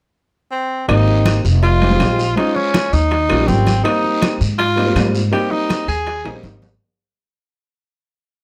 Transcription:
0.51 0.86 C4 medium
0.88 1.41 G#1 medium
0.88 1.40 A#3 medium
0.88 1.41 C4 medium
0.88 1.40 D#4 medium
0.88 1.41 D#4 medium
0.88 1.41 G4 medium
0.88 high bongo medium
0.88 high conga soft
0.88 high timbale medium
0.88 long guiro medium
0.88 claves medium
1.07 high bongo soft
1.07 high conga soft
1.26 high bongo medium
1.26 high conga medium
1.26 high timbale medium
1.26 short guiro medium
1.26 claves medium
1.44 1.96 F1 medium
1.44 high bongo soft
1.44 short guiro medium
1.63 2.33 F4 medium
1.63 high bongo medium
1.63 high conga soft
1.63 high timbale medium
1.63 long guiro medium
1.81 1.88 G#3 medium
1.81 1.88 C4 medium
1.81 1.88 D#4 medium
1.81 1.89 G4 medium
1.81 high conga soft
1.81 high timbale medium
1.90 2.23 G#3 medium
1.90 2.23 C4 medium
1.90 2.23 D#4 medium
1.90 2.24 G4 medium
2.00 2.33 A#1 medium
2.00 high bongo soft
2.00 low bongo medium
2.00 high conga medium
2.00 high timbale medium
2.00 low timbale medium
2.00 short guiro medium
2.00 claves medium
2.19 high bongo soft
2.19 high conga soft
2.19 short guiro medium
2.36 2.88 G#3 medium
2.36 2.89 C#4 medium
2.36 2.57 D#4 medium
2.36 2.89 F4 medium
2.36 2.89 C5 medium
2.36 high bongo medium
2.36 high conga soft
2.36 high timbale medium
2.36 long guiro medium
2.55 2.94 C#4 medium
2.55 high bongo soft
2.55 high conga soft
2.74 high bongo medium
2.74 high conga medium
2.74 high timbale medium
2.74 short guiro medium
2.74 claves medium
2.93 3.27 D#2 medium
2.93 3.49 D#4 loud
2.93 high bongo soft
2.93 high conga soft
2.93 short guiro medium
3.11 high bongo medium
3.11 high conga soft
3.11 high timbale medium
3.11 long guiro medium
3.29 3.47 A#1 medium
3.29 3.36 G3 medium
3.29 3.36 A#3 medium
3.29 3.37 C#4 medium
3.29 3.37 F4 medium
3.29 high conga soft
3.29 high timbale medium
3.29 claves medium
3.38 3.71 G3 medium
3.38 3.71 A#3 medium
3.38 3.71 C#4 medium
3.38 3.72 F4 medium
3.47 3.81 G#1 medium
3.47 3.83 C4 medium
3.47 high bongo soft
3.47 low bongo medium
3.47 high conga medium
3.47 short guiro medium
3.67 high bongo soft
3.67 high conga medium
3.67 high timbale medium
3.67 short guiro medium
3.83 4.36 G3 medium
3.83 4.36 A#3 medium
3.83 4.37 C4 medium
3.83 4.36 D#4 medium
3.83 4.37 D#4 medium
3.83 high bongo medium
3.83 high conga soft
3.83 high timbale medium
3.83 long guiro medium
3.83 claves medium
4.04 high bongo soft
4.04 high conga soft
4.22 high bongo medium
4.22 high conga medium
4.22 high timbale medium
4.22 short guiro medium
4.22 claves medium
4.41 4.92 G#2 medium
4.41 high bongo soft
4.41 short guiro medium
4.58 5.02 F4 loud
4.58 high bongo medium
4.58 high conga soft
4.58 high timbale medium
4.58 long guiro medium
4.76 4.83 G3 medium
4.76 4.84 A#3 medium
4.76 4.84 C4 medium
4.76 4.84 D#4 medium
4.76 high conga soft
4.76 high timbale medium
4.86 5.19 G3 medium
4.86 5.19 A#3 medium
4.86 5.19 C4 medium
4.86 5.19 F4 medium
4.95 5.28 G#2 medium
4.95 high bongo soft
4.95 low bongo medium
4.95 high conga medium
4.95 high timbale medium
4.95 low timbale medium
4.95 short guiro medium
4.95 claves medium
5.14 high bongo soft
5.14 high conga soft
5.14 short guiro medium
5.32 5.84 G3 medium
5.32 5.84 A#3 medium
5.32 5.85 C4 medium
5.32 5.85 D#4 medium
5.32 5.53 G4 medium
5.32 high bongo medium
5.32 high conga soft
5.32 high timbale medium
5.32 long guiro medium
5.51 5.88 D#4 loud
5.51 high bongo soft
5.51 high conga soft
5.69 high bongo medium
5.69 high conga loud
5.69 high timbale medium
5.69 short guiro medium
5.69 claves medium
5.88 6.22 D#2 medium
5.88 6.40 G#4 loud
5.88 high bongo soft
5.88 high conga soft
5.88 short guiro medium
6.06 high bongo medium
6.06 high conga soft
6.06 high timbale medium
6.06 long guiro medium
6.25 6.42 A#1 medium
6.25 6.31 G3 medium
6.25 6.32 A#3 medium
6.25 6.32 C4 medium
6.25 6.32 D#4 medium
6.25 high conga soft
6.25 high timbale medium
6.25 claves medium
6.34 6.67 G3 medium
6.34 6.67 A#3 medium
6.34 6.67 C4 medium
6.34 6.67 D#4 medium
6.43 6.76 G#1 medium
6.43 high bongo soft
6.43 low bongo medium
6.43 high conga medium
6.43 high timbale medium
6.43 short guiro medium
6.62 high bongo soft
6.62 high conga medium
6.62 low timbale medium
6.62 short guiro medium

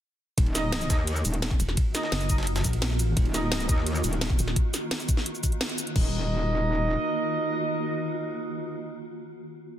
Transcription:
0.38 0.89 D#1 loud
0.38 5.92 D#3 medium
0.38 5.92 A#3 medium
0.38 5.92 F4 medium
0.38 5.92 F#4 medium
0.38 kick loud
0.38 closed hi-hat loud
0.38 ride medium
0.46 ride soft
0.55 0.88 D#4 medium
0.55 0.88 A#4 medium
0.55 0.88 D#5 loud
0.55 snare medium
0.55 closed hi-hat medium
0.55 ride medium
0.55 cabasa medium
0.72 snare loud
0.72 closed hi-hat medium
0.72 ride medium
0.81 closed hi-hat soft
0.81 cabasa soft
0.90 1.23 D#2 loud
0.90 0.96 D#4 medium
0.90 0.96 A#4 medium
0.90 0.96 D#5 loud
0.90 kick loud
0.90 snare loud
0.90 closed hi-hat medium
0.90 ride medium
0.90 cabasa medium
1.07 closed hi-hat medium
1.07 ride medium
1.16 cabasa soft
1.25 1.58 D#1 loud
1.25 closed hi-hat medium
1.25 ride medium
1.25 cabasa medium
1.34 closed hi-hat soft
1.42 snare loud
1.42 closed hi-hat medium
1.42 ride medium
1.51 kick loud
1.51 ride soft
1.60 1.76 D#1 loud
1.60 closed hi-hat medium
1.60 ride medium
1.60 cabasa medium
1.69 snare soft
1.77 kick loud
1.77 closed hi-hat medium
1.77 ride medium
1.95 2.27 D#4 medium
1.95 2.27 A#4 medium
1.95 2.27 D#5 loud
1.95 snare medium
1.95 closed hi-hat medium
1.95 ride medium
1.95 cabasa medium
2.03 snare medium
2.12 2.63 F#1 loud
2.12 snare loud
2.12 closed hi-hat medium
2.12 ride medium
2.21 closed hi-hat soft
2.21 cabasa soft
2.30 2.36 D#4 medium
2.30 2.36 A#4 medium
2.30 2.36 D#5 loud
2.30 kick loud
2.30 closed hi-hat medium
2.30 ride medium
2.30 cabasa medium
2.38 snare medium
2.38 ride medium
2.43 snare medium
2.43 ride medium
2.47 closed hi-hat medium
2.47 ride medium
2.56 snare loud
2.56 ride medium
2.56 cabasa soft
2.64 3.15 A#1 loud
2.64 kick medium
2.64 snare soft
2.64 closed hi-hat medium
2.64 cabasa medium
2.73 closed hi-hat soft
2.73 ride medium
2.82 snare loud
2.82 closed hi-hat medium
2.82 ride medium
2.91 snare medium
2.99 closed hi-hat medium
2.99 ride medium
2.99 cabasa medium
3.17 3.68 D#1 loud
3.17 kick loud
3.17 closed hi-hat medium
3.17 ride medium
3.25 ride soft
3.34 3.67 D#4 medium
3.34 3.67 A#4 medium
3.34 3.67 D#5 loud
3.34 snare soft
3.34 closed hi-hat medium
3.34 ride medium
3.34 cabasa medium
3.52 snare loud
3.52 closed hi-hat medium
3.52 ride medium
3.60 closed hi-hat soft
3.60 cabasa soft
3.69 4.03 D#2 loud
3.69 3.75 D#4 loud
3.69 3.75 A#4 medium
3.69 3.75 D#5 loud
3.69 kick loud
3.69 closed hi-hat medium
3.69 ride medium
3.69 cabasa medium
3.78 snare soft
3.87 closed hi-hat medium
3.87 ride medium
3.95 cabasa soft
4.04 4.37 D#1 loud
4.04 closed hi-hat medium
4.04 ride medium
4.04 cabasa medium
4.13 closed hi-hat soft
4.21 snare loud
4.21 closed hi-hat medium
4.21 ride medium
4.30 kick loud
4.30 ride soft
4.39 4.55 D#1 loud
4.39 closed hi-hat medium
4.39 ride medium
4.39 cabasa medium
4.48 snare soft
4.56 kick loud
4.56 closed hi-hat medium
4.74 snare soft
4.74 closed hi-hat medium
4.74 cabasa medium
4.91 snare loud
4.91 closed hi-hat medium
5.00 closed hi-hat soft
5.00 cabasa soft
5.09 kick loud
5.09 closed hi-hat medium
5.09 cabasa medium
5.17 snare soft
5.26 closed hi-hat medium
5.35 cabasa soft
5.43 kick medium
5.43 closed hi-hat medium
5.43 cabasa medium
5.52 closed hi-hat soft
5.61 snare loud
5.61 closed hi-hat medium
5.70 closed hi-hat soft
5.78 closed hi-hat medium
5.78 cabasa medium
5.87 closed hi-hat soft
5.96 6.96 D#1 loud
5.96 9.03 D#3 medium
5.96 9.03 A#3 medium
5.96 9.03 D#4 loud
5.96 9.03 F4 medium
5.96 9.03 F#4 medium
5.96 9.03 A#4 medium
5.96 9.03 D#5 loud
5.96 kick loud
5.96 crash medium

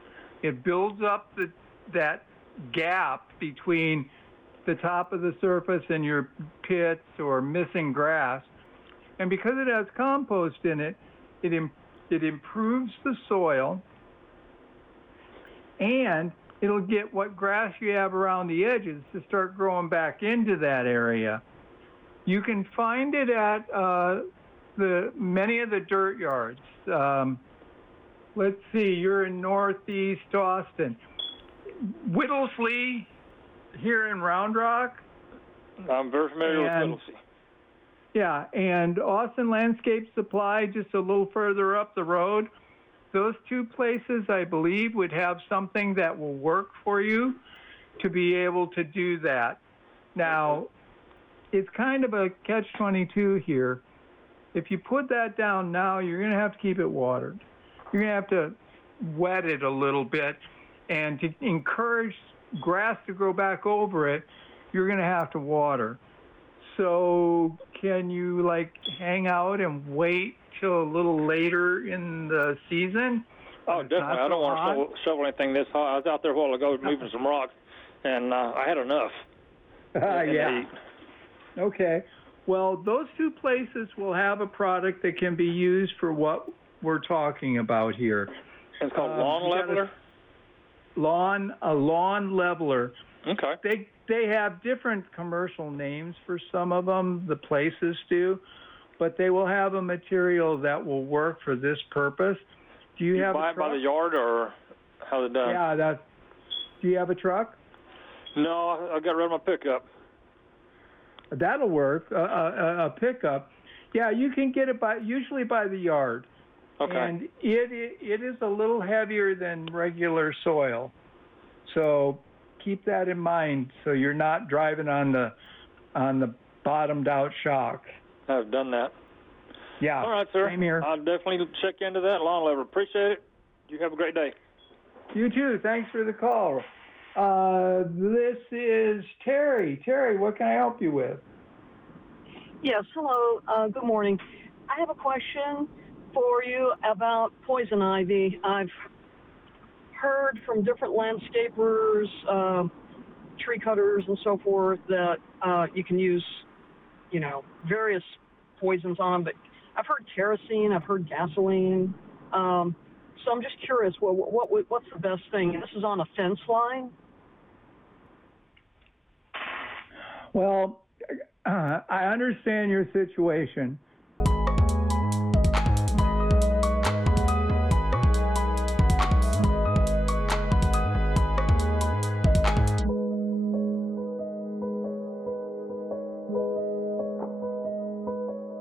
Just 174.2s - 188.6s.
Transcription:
174.20 175.92 G#3 medium
174.20 175.94 G#4 medium
174.20 175.95 B4 medium
174.20 175.97 D#5 medium
174.26 174.57 G#1 loud
174.26 175.30 G#5 loud
174.26 174.44 B5 loud
174.26 kick loud
174.26 closed hi-hat medium
174.47 174.88 C#6 medium
174.47 cross-stick medium
174.58 175.03 D#2 loud
174.58 kick loud
174.69 closed hi-hat medium
174.90 175.51 B5 medium
174.90 closed hi-hat medium
175.01 175.32 G#2 loud
175.12 closed hi-hat medium
175.34 175.65 G#1 loud
175.34 175.54 D#5 medium
175.34 kick loud
175.44 kick loud
175.44 closed hi-hat medium
175.55 175.96 G#5 medium
175.55 clap loud
175.66 175.89 G#2 loud
175.66 kick loud
175.77 closed hi-hat medium
175.88 175.98 A#1 loud
175.88 closed hi-hat medium
175.94 179.37 G#3 medium
175.94 179.39 G#4 medium
175.98 176.30 G#1 loud
175.98 179.40 D#3 medium
175.98 182.85 B3 medium
175.98 179.40 G#4 medium
175.98 179.40 B4 medium
175.98 179.41 B4 medium
175.98 177.02 D#5 loud
175.98 176.17 B5 loud
175.98 kick loud
175.98 closed hi-hat medium
176.04 179.42 D#5 medium
176.20 176.61 D#6 medium
176.31 176.86 B1 loud
176.31 kick medium
176.42 closed hi-hat medium
176.63 177.04 C#6 medium
176.63 closed hi-hat medium
176.85 177.05 G#2 loud
176.85 clap loud
176.85 closed hi-hat medium
177.06 177.48 D#2 loud
177.06 177.67 F#5 loud
177.06 177.25 B5 medium
177.06 kick loud
177.17 kick loud
177.17 closed hi-hat medium
177.28 177.69 D#6 medium
177.28 closed hi-hat medium
177.50 177.70 D#2 loud
177.71 177.94 G#1 loud
177.71 178.75 G#5 loud
177.71 177.90 B5 loud
177.71 kick loud
177.71 closed hi-hat medium
177.93 178.03 B2 loud
177.93 178.34 C#6 medium
177.93 cross-stick medium
178.03 178.76 B1 loud
178.03 kick medium
178.14 closed hi-hat medium
178.36 178.76 B5 medium
178.36 closed hi-hat medium
178.57 closed hi-hat soft
178.68 closed hi-hat medium
178.79 179.02 G#1 loud
178.79 179.19 F#5 medium
178.79 178.98 B5 medium
178.79 kick loud
178.90 kick loud
178.90 closed hi-hat medium
179.00 179.11 F#1 loud
179.00 179.41 C#6 medium
179.00 clap loud
179.11 179.34 B1 loud
179.11 kick loud
179.22 179.43 E5 medium
179.22 open hi-hat medium
179.33 179.43 G#2 loud
179.33 closed hi-hat medium
179.39 182.83 G#3 medium
179.39 182.84 G#4 medium
179.44 179.67 G#1 loud
179.44 182.86 D#3 medium
179.44 182.86 G#4 medium
179.44 182.86 B4 medium
179.44 180.48 D#5 loud
179.44 179.63 B5 loud
179.44 kick loud
179.44 closed hi-hat medium
179.49 182.88 D#5 medium
179.65 179.76 G#2 loud
179.65 180.06 D#6 medium
179.76 180.21 G#1 loud
179.76 kick medium
179.87 closed hi-hat medium
180.08 180.49 C#6 medium
180.08 closed hi-hat medium
180.19 180.50 F#1 loud
180.30 clap loud
180.30 closed hi-hat medium
180.51 180.86 G#1 loud
180.51 181.13 F#5 medium
180.51 180.70 B5 medium
180.51 kick loud
180.62 kick loud
180.62 closed hi-hat medium
180.73 181.14 D#6 medium
180.73 closed hi-hat medium
180.84 180.94 G#2 loud
180.95 181.16 G#1 loud
181.16 181.48 G#1 loud
181.16 182.20 G#5 loud
181.16 181.35 B5 loud
181.16 kick loud
181.16 closed hi-hat medium
181.38 181.78 C#6 medium
181.38 cross-stick loud
181.49 181.93 D#2 loud
181.49 kick loud
181.60 closed hi-hat medium
181.81 182.42 B5 medium
181.81 closed hi-hat medium
181.92 182.23 G#2 loud
182.03 closed hi-hat medium
182.24 182.55 G#1 loud
182.24 182.45 D#5 medium
182.24 kick loud
182.35 kick loud
182.35 closed hi-hat medium
182.46 182.86 G#5 medium
182.46 clap loud
182.57 182.80 G#2 loud
182.57 kick loud
182.67 closed hi-hat medium
182.78 182.89 A#1 loud
182.78 closed hi-hat medium
182.85 186.27 G#3 medium
182.85 186.30 G#4 medium
182.89 188.61 D#3 medium
182.89 183.08 B4 loud
182.89 186.32 B4 medium
182.89 closed hi-hat medium
182.95 186.33 D#5 medium
183.11 183.51 D#5 medium
183.32 closed hi-hat medium
183.54 183.94 C#5 medium
183.54 closed hi-hat medium
183.75 closed hi-hat medium
183.97 184.16 B4 medium
184.08 closed hi-hat medium
184.19 184.59 D#5 medium
184.19 closed hi-hat medium
184.62 184.81 B4 loud
184.62 closed hi-hat medium
184.84 185.24 C#5 medium
185.05 closed hi-hat medium
185.26 185.67 B4 medium
185.26 closed hi-hat medium
185.48 closed hi-hat soft
185.59 closed hi-hat medium
185.69 185.88 B4 medium
185.80 closed hi-hat medium
185.91 186.32 C#5 medium
186.13 closed hi-hat medium
186.24 closed hi-hat medium
186.29 188.61 G#3 medium
186.29 188.61 G#4 medium
186.34 188.61 B3 medium
186.34 186.53 B4 loud
186.34 188.61 B4 medium
186.34 closed hi-hat medium
186.39 188.61 D#5 medium
186.56 186.97 D#5 medium
186.78 closed hi-hat medium
186.99 187.40 C#5 medium
186.99 closed hi-hat medium
187.21 clap loud
187.21 closed hi-hat medium
187.42 187.61 B4 medium
187.53 closed hi-hat medium
187.64 188.05 D#5 medium
187.64 closed hi-hat medium
188.07 188.26 B4 loud
188.07 closed hi-hat medium
188.28 188.61 C#5 medium
188.50 closed hi-hat medium

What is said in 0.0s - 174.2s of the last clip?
it builds up the, that gap between the top of the surface and your pits or missing grass. And because it has compost in it, it, Im- it improves the soil and it'll get what grass you have around the edges to start growing back into that area. You can find it at uh, the many of the dirt yards. Um, let's see, you're in northeast Austin. Whittlesey here in Round Rock. I'm very familiar And- with Whittlesey. Yeah, and Austin Landscape Supply just a little further up the road. Those two places, I believe, would have something that will work for you to be able to do that. Now, it's kind of a catch 22 here. If you put that down now, you're going to have to keep it watered. You're going to have to wet it a little bit. And to encourage grass to grow back over it, you're going to have to water. So, can you like hang out and wait till a little later in the season? Oh, definitely. I don't want to shovel, anything this hot. I was out there a while ago moving some rocks, and uh, I had enough. Uh, yeah. Okay. Well, those two places will have a product that can be used for what we're talking about here. It's called Um, lawn leveler. Lawn, a lawn leveler. Okay. They they have different commercial names for some of them. The places do, but they will have a material that will work for this purpose. Do you, You have buy a it by the yard, or how's it done? Yeah, that. Do you have a truck? No, I, I got rid of my pickup. That'll work. A, a, a pickup. Yeah, you can get it by usually by the yard. Okay. And it it is a little heavier than regular soil. So keep that in mind so you're not driving on the on the bottomed out shock. I've done that. Yeah. All right, sir. Same here. I'll definitely check into that lawn lever. Appreciate it. You have a great day. You too. Thanks for the call. Uh, this is Terry. Terry, what can I help you with? Yes, hello. Uh, good morning. I have a question for you about poison ivy. I've heard from different landscapers, uh, tree cutters, and so forth that uh, you can use, you know, various poisons on. But I've heard kerosene, I've heard gasoline. Um, so I'm just curious, what, what, what what's the best thing? This is on a fence line. Well, uh, I understand your situation,